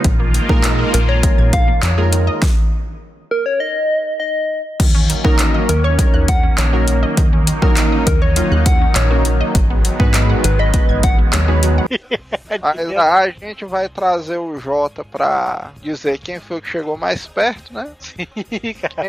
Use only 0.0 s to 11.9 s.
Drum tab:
CC |----------------|----------------|x---------------|----------------|
HH |x-x-x-x-x-x-x-x-|----------------|x-x-x-x-x-x-x-x-|x-x-x-x-x-x-x-x-|
CP |----x-------x---|----------------|----x-------x---|----x-------x---|
SD |----------------|o---------------|----------------|----------------|
BD |o--o----o-o-----|o---------------|o--o----o-o-----|o--o--o---o-----|

CC |----------------|
HH |x-x-x-x-x-x-x-x-|
CP |----x-------x---|
SD |----------------|
BD |o--o----o-o-----|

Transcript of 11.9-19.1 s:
Mas a gente vai trazer o Jota pra dizer quem foi que chegou mais perto, né? Sim, cara.